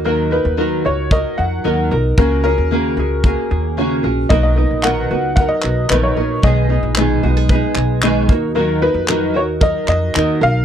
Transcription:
<<
  \new Staff \with { instrumentName = "Upright piano" } { \time 4/4 \key dis \minor \tempo 4 = 113 ais'8 b'4 cis''8 dis''8 fis''4 r8 | ais'8 ais'2 r4. | dis''16 dis''8. fis''4 fis''16 dis''8. b'16 cis''8. | dis''4 r2. |
ais'8 b'4 cis''8 dis''8 dis''4 eis''8 | }
  \new Staff \with { instrumentName = "Five-string banjo" } { \time 4/4 \key dis \minor ais8 dis'8 ais'8 fis'8 ais'8 fis'8 dis'8 ais'8 | ais8 cis'8 ais'8 gis'8 ais'8 gis'8 cis'8 ais'8 | ais8 dis'8 ais'8 fis'8 ais'8 fis'8 dis'8 ais'8 | gis8 dis'8 b'8 fis'16 gis'16 b'8 gis'8 dis'8 ais8 |
ais8 dis'8 ais'8 fis'8 ais'8 fis'8 dis'8 ais'8 | }
  \new Staff \with { instrumentName = "Nylon-string guitar" } { \time 4/4 \key dis \minor <dis fis dis' fis' ais'>8 <dis' fis' ais'>8 <dis fis dis' fis' ais'>8 <dis' fis' ais'>8 <fis dis' fis' ais'>4 <dis fis dis' fis' ais'>8 <dis' fis' ais'>8 | <cis ais cis' fis' gis'>8 <cis' fis' gis'>8 <cis ais cis' fis' gis'>8 <cis' fis' gis'>8 <ais cis' fis' gis'>4 <cis ais cis' fis' gis'>8 <cis' fis' gis'>8 | <b, dis fis b dis' ais'>8 <fis b dis' ais'>8 <b, dis fis b dis' ais'>8 <fis b dis' ais'>8 <fis b dis' ais'>4 <b, dis fis b dis' ais'>8 <fis b dis' ais'>8 | <b, dis gis b dis' gis'>8 <gis b dis' gis'>8 <b, dis gis b dis' gis'>8 <gis b dis' gis'>8 <gis b dis' gis'>4 <b, dis gis b dis' gis'>8 <dis' fis' ais'>8 |
<dis fis dis' fis' ais'>8 <dis' fis' ais'>8 <dis fis dis' fis' ais'>8 <dis' fis' ais'>8 <fis dis' fis' ais'>4 <dis fis dis' fis' ais'>8 <dis' fis' ais'>8 | }
  \new Staff \with { instrumentName = "Upright bass" } { \clef bass \time 4/4 \key dis \minor dis,8. dis,8. cis,8. r16 eis,8 dis,8 b,,8 | cis,8. dis,8. cis,8. r16 dis,4 ais,,8 | b,,8. ais,,8. cis,8. r16 b,,8 ais,,8 ais,,8 | b,,8. ais,,8. b,,8. r16 b,,4 dis,8~ |
dis,8. eis,8. dis,8. r16 eis,8 dis,8 b,,8 | }
  \new DrumStaff \with { instrumentName = "Drums" } \drummode { \time 4/4 r4 r4 bd4 r4 | bd4 r4 bd4 r4 | bd4 hc4 bd8 hc8 hc4 | bd4 hc4 bd8 hc8 hc8 bd8 |
r4 hc4 bd8 hc8 hc4 | }
>>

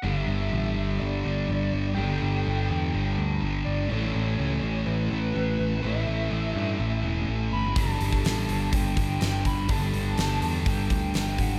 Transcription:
<<
  \new Staff \with { instrumentName = "Soft synth lead" } { \time 4/4 \key g \lydian \tempo 4 = 124 e''2 d''2 | g''2. r8 d''8 | cis''2 b'2 | e''2. r8 b''8 |
a''2 g''4. b''8 | a''2 g''4. fis''8 | }
  \new Staff \with { instrumentName = "Overdriven electric guitar" } { \time 4/4 \key g \lydian <g d' g' a'>1 | <g d' g' a'>1 | <a cis' e' a'>1 | <a cis' e' a'>1 |
<g d' g' a'>1 | <g d' g' a'>1 | }
  \new Staff \with { instrumentName = "Distorted electric guitar" } { \clef bass \time 4/4 \key g \lydian <g, d g>4 <g, d g>4 <g, d g>8 <d g>8 <g, d g>4 | <g, d g>4 <g, d g>4 <g, d g>8 <d g>8 <g, d g>4 | <a, e a>4 <a, e a>4 <a, e a>8 <e a>8 <a, e a>4 | <a, e a>4 <a, e a>4 <a, e a>8 <e a>8 <a, e a>4 |
<g, d g>4 <g, d g>4 <g, d g>8 <d g>8 <g, d g>4 | <g, d g>4 <g, d g>4 <g, d g>8 <d g>8 <g, d g>4 | }
  \new Staff \with { instrumentName = "Picked electric bass" } { \clef bass \time 4/4 \key g \lydian g,,8 g,,8 a,,8 g,,8 g,,8 g,,8 g,,8 g,,8 | g,,8 g,,8 g,,8 e,8 g,,8 d,8 g,,8 g,,8 | a,,8 a,,8 cis,8 a,,8 a,,8 a,,8 a,,8 a,,8 | a,,8 a,,8 a,,8 g,8 a,,8 e,,8 a,,8 g,,8 |
g,,8 g,,8 a,,8 g,,8 g,,8 g,,8 g,,8 g,,8 | g,,8 g,,8 g,,8 e,8 g,,8 d,8 g,,8 gis,,8 | }
  \new DrumStaff \with { instrumentName = "Drums" } \drummode { \time 4/4 r4 r4 r4 r4 | r4 r4 r4 r4 | r4 r4 r4 r4 | r4 r4 r4 r4 |
<hho bd>8 hho16 bd16 <hho sn>8 hho8 <hho bd>8 <hho bd>8 <hho sn>8 <hho bd>8 | <hho bd>8 hho8 <hho sn>8 hho8 <hho bd>8 <hho bd>8 <hho sn>8 <hho bd>8 | }
>>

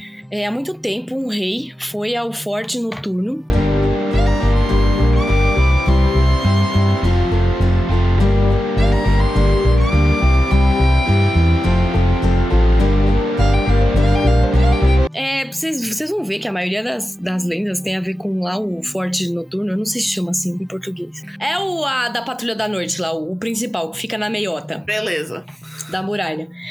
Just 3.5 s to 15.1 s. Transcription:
<<
  \new Staff \with { instrumentName = "Fiddle" } { \time 4/4 \key g \dorian \tempo 4 = 104 r4 f''16 bes''8 c'''4 d'''4~ d'''16 | c'''2. r4 | r4 f''16 bes''8 c'''4 d'''4~ d'''16 | g''2. r4 |
r4 f''16 g''16 f''16 c''16 f''16 g''16 f''16 c''16 f''16 g''16 g''16 c''16 | }
  \new Staff \with { instrumentName = "Steel-string acoustic guitar" } { \time 4/4 \key g \dorian <g, d g bes d' g'>8 <g bes d' g'>8 <g bes d' g'>8 <g bes d' g'>8 <g, d g bes d' g'>8 <g bes d' g'>8 <g bes d' g'>8 <c' e' g'>8 | <c g c' e' g'>8 <c' e' g'>8 <g c' e' g'>8 <c' e' g'>8 <f c' f' a'>8 <c' f' a'>8 <f c' f' a'>8 <c' f' a'>8 | <g, d g bes d' g'>8 <g bes d' g'>8 <g bes d' g'>8 <g bes d' g'>8 <g, d g bes d' g'>8 <g bes d' g'>8 <g bes d' g'>8 <c' e' g'>8 | <c g c' e' g'>8 <c' e' g'>8 <g c' e' g'>8 <c' e' g'>8 <f c' f' a'>8 <c' f' a'>8 <f c' f' a'>8 <c' f' a'>8 |
<g, d g bes d' g'>8 <g bes d' g'>8 <g bes d' g'>8 <g bes d' g'>8 <g, d g bes d' g'>8 <g bes d' g'>8 <g bes d' g'>8 <c' e' g'>8 | }
  \new Staff \with { instrumentName = "Overdriven electric guitar" } { \clef bass \time 4/4 \key g \dorian <g, d g bes d' g'>4. <g, d g bes d' g'>4. <g, d g bes d' g'>8 <c e g c' e'>8~ | <c e g c' e'>4 <c e g c' e'>4 <f, c f a c' f'>4. <f, c f a c' f'>8 | <g, d g bes d' g'>4. <g, d g bes d' g'>4. <g, d g bes d' g'>8 <c e g c' e'>8~ | <c e g c' e'>4 <c e g c' e'>4 <f, c f a c' f'>4. <f, c f a c' f'>8 |
<g, d g bes d' g'>4. <g, d g bes d' g'>4. <g, d g bes d' g'>8 <c e g c' g'>8 | }
  \new Staff \with { instrumentName = "Fingered electric bass" } { \clef bass \time 4/4 \key g \dorian g,,4 g,,8 g,,8 g,,8 bes,,8 g,,8 c,8 | c,8 c,8 g,8 g,8 f,,8 f,,8 f,,8 f,,8 | g,,4 g,,8 g,,8 g,,8 bes,,8 d,8 c,8 | c,8 c,8 g,8 e,8 f,,8 f,,8 f,,8 a,,8 |
g,,4 g,,8 g,,8 g,,8 bes,,8 b,,8 c,8 | }
>>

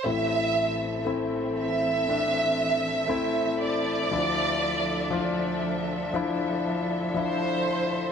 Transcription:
<<
  \new Staff \with { instrumentName = "Violin section" } { \time 4/4 \key a \phrygian \tempo 4 = 59 e''4 r8 e''2 d''8~ | d''4. r4. c''4 | }
  \new Staff \with { instrumentName = "String section" } { \time 4/4 \key a \phrygian << { <a' e''>1~ | <a' e''>1 | } \\ { <e c'>1 | <f d'>1 | } >> }
  \new Staff \with { instrumentName = "Grand piano" } { \time 4/4 \key a \phrygian <a c' e'>4 <a c' e'>4 <a c' d'>4 <a c' e'>4 | <f d' e'>4 <f d' f'>4 <f d' e'>4 <f d' e'>4 | }
  \new Staff \with { instrumentName = "Grand piano" } { \clef bass \time 4/4 \key a \phrygian <a,, a,>1 | <d, d>1 | }
>>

